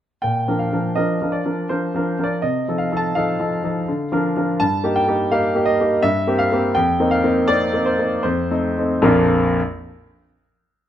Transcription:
grand piano
0.22 A#2 G5
0.48 F3 D4 A#4
0.59 F5
0.73 F3 D4 A#4
0.95 F3 D4 A#4 D#5
1.22 F3 D4 A#4
1.32 D5
1.45 F3 D4 A#4
1.69 F3 D4 A#4 C5
1.95 F3 D4 A#4
2.19 F3 D4 A#4
2.24 D5
2.42 C3 D#5
2.68 F3 D#4 A4
2.78 F5
2.92 F3 D#4 A4
2.97 A5
3.15 F3 D#4 A4 F5
3.40 F3 D#4 A4
3.64 F3 D#4 A4
3.88 D3
4.12 F3 D4 A#4
4.37 F3 D4 A#4
4.60 G2 A5
4.84 A#3 D#4 G4
4.96 G5
5.08 A#3 D#4 G4
5.31 A#3 D#4 G4 F5
5.55 A#3 D#4 G4
5.66 D#5
5.80 A#3 D#4 G4
6.03 G2 E5
6.27 A#3 C4 G4
6.39 F5
6.52 A#3 C4 G4
6.75 F2 G5
7.00 A#3 C4 D#4
7.11 F5
7.24 A#3 C4 D#4
7.48 A#3 C4 D#4 D5
7.74 A#3 C4 D#4
7.86 C5
7.99 A#3 C4 D#4
8.23 F2 C5
8.51 A3 C4 D#4
8.78 A3 C4 D#4
9.02 A#1 F2 F3 A#3 D4 F4 A#4

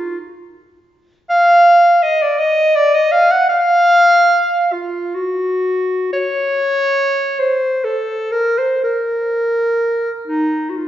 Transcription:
clarinet
Already playing: F4
1.29 F5
2.02 D#5
2.22 D5
2.39 D#5
2.75 D5
2.95 D#5
3.12 F5
3.32 F#5
3.49 F5
4.72 F4
5.15 F#4
6.13 C#5
7.39 C5
7.84 A4
8.31 A#4
8.58 C5
8.84 A#4
10.27 D#4
10.70 F#4
10.77 F4

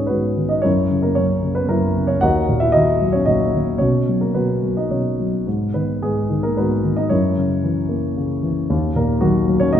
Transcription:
grand piano
Already playing: G#2 D#3 G#3 B3 C#4 G#4 B4 C#5
0.07 G#2 B3 F#4 B4
0.37 D#3
0.49 D#4 D#5
0.62 F#2 C#4 E4 A#4 C#5
0.90 C#3
1.03 A#3 A#4
1.15 F#2 C#4 A#4 C#5
1.42 C#3
1.55 B3 B4
1.68 F#2 A#3 E4 A#4
1.96 C#3
2.07 C#4 C#5
2.21 D#2 F#4 A#4 D#5 F#5
2.49 A#2
2.60 E4 E5
2.72 D#3 D#4 F#4 D#5
3.01 F#3
3.12 C#4 C#5
3.26 A#2 D#4 F#4 D#5
3.54 D#3
3.78 B2 C#4 F#4 C#5
4.08 F#3
4.21 A#3 A#4
4.34 B2 B3 F#4 B4
4.63 F#3
4.77 D#4 D#5
4.90 B2 C#4 F#4 C#5
5.19 F#3
5.47 G#2
5.74 D#3 B3 B4
6.02 G#2 G#3 B3 G#4
6.30 D#3
6.43 A#3 A#4
6.57 G#2 B3 F#4 B4
6.84 D#3
6.97 D#4 D#5
7.10 F#2 C#4 E4 A#4 C#5
7.37 C#3
7.63 E3
7.89 A#3
8.17 C#3
8.43 E3
8.70 D#2
8.96 A#2 A#3 A#4
9.21 D#3 F#3 A#3 F#4
9.48 F#3
9.60 C#4 C#5
9.73 A#2 D#4 F#4 D#5

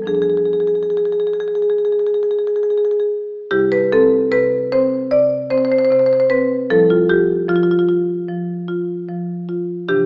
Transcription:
marimba
0.02 F2 F3 D4
0.07 G#4
0.15 G#4
0.22 G#4
0.29 G#4
0.37 G#4
0.46 G#4
0.53 G#4
0.60 G#4
0.67 G#4
0.75 G#4
0.83 G#4
0.90 G#4
0.97 G#4
1.05 G#4
1.12 G#4
1.20 G#4
1.27 G#4
1.33 G#4
1.40 G#4
1.48 G#4
1.55 G#4
1.62 G#4
1.70 G#4
1.78 G#4
1.85 G#4
1.92 G#4
1.99 G#4
2.07 G#4
2.14 G#4
2.23 G#4
2.31 G#4
2.39 G#4
2.47 G#4
2.56 G#4
2.63 G#4
2.70 G#4
2.78 G#4
2.85 G#4
2.91 G#4
3.00 G#4
3.51 C3 G3 E4 G4
3.72 B4
3.92 C4 A4
4.31 C3 B4
4.72 C4 C5
5.11 C3 D5
5.50 C4 C5
5.58 C5
5.65 C5
5.72 C5
5.78 C5
5.85 C5
5.90 C3 C5
6.00 C5
6.06 C5
6.13 C5
6.20 C5
6.30 C4 B4
6.70 F3 G3 E4 A4
6.90 F4
7.09 F4 G4
7.49 F3 F4
7.56 F4
7.63 F4
7.71 F4
7.79 F4
7.89 F4
8.28 F3
8.68 F4
9.08 F3
9.49 F4
9.88 C3 E3 D4 G4

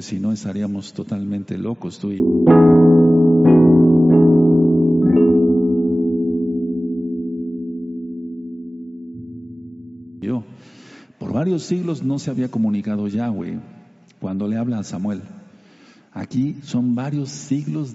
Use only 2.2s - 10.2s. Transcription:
tine electric piano
Already playing: F#3 B3 C4 E4 F#4 G#4
2.47 E3 B3 C#4 D#4 G#4
3.44 E3 B3 C#4 D#4 F#4
4.09 E3 B3 C#4 D#4 G#4
5.02 F#3 B3
5.09 C4 E4
5.17 G#4

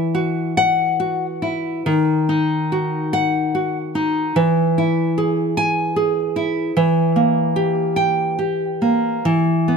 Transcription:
nylon-string guitar
Already playing: E3 E4
0.15 F#4
0.57 F#5
1.00 F#4
1.42 E4
1.86 D#3
2.29 D#4
2.72 F#4
3.13 F#5
3.55 F#4
3.95 D#4
4.36 E3
4.78 E4
5.18 G#4
5.57 G#5
5.96 G#4
6.36 E4
6.77 E3
7.16 A#3
7.56 G4
7.96 G5
8.39 G4
8.82 A#3
9.25 E3
9.68 B3

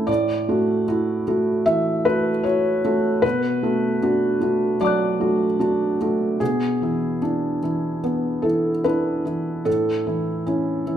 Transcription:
felt piano
Already playing: E3 A3 C#4 E4 C#5
0.07 A2 D5
0.49 A3 F#4
0.88 E4 F#4
1.28 A3 F#4
1.66 E3 E5
2.05 A3 F#4 B4
2.43 E4 F#4 C#5
2.85 A3 F#4
3.22 B2 B4
3.63 A3 F#4
4.02 D4 F#4
4.41 A3 F#4
4.81 F#3 D5 A5 D6
4.87 F#6
5.20 A3 F#4
5.59 D4 F#4
6.01 A3 F#4
6.40 B2 G#4
6.82 E3 E4
7.22 D4 E4
7.63 E3 E4
8.04 B3
8.42 E3 E4 A4
8.84 D4 E4 B4
9.25 E3 E4
9.65 A2 A4
10.06 E3 E4
10.47 C#4 E4
10.86 E3 E4

